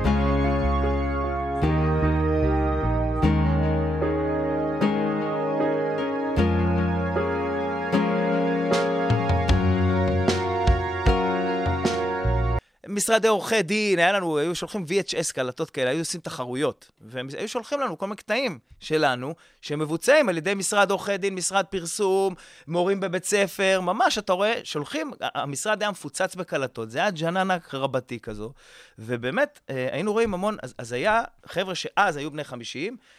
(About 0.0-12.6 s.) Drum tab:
SD |----------------|----------------|------------o---|----o-------o---|
T2 |----------------|----------------|--------------o-|----------------|
FT |----------------|----------------|---------------o|o--o--o----o----|
BD |----------------|----------------|----------------|o-----o-o-------|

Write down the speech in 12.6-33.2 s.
משרדי עורכי דין, היה לנו, היו שולחים VHS קלטות כאלה, היו עושים תחרויות. והם היו שולחים לנו כל מיני קטעים שלנו, שמבוצעים על ידי משרד עורכי דין, משרד פרסום, מורים בבית ספר, ממש, אתה רואה, שולחים, המשרד היה מפוצץ בקלטות, זה היה ג'ננה רבתי כזו, ובאמת, אה, היינו רואים המון, אז, אז היה חבר'ה שאז היו בני 50,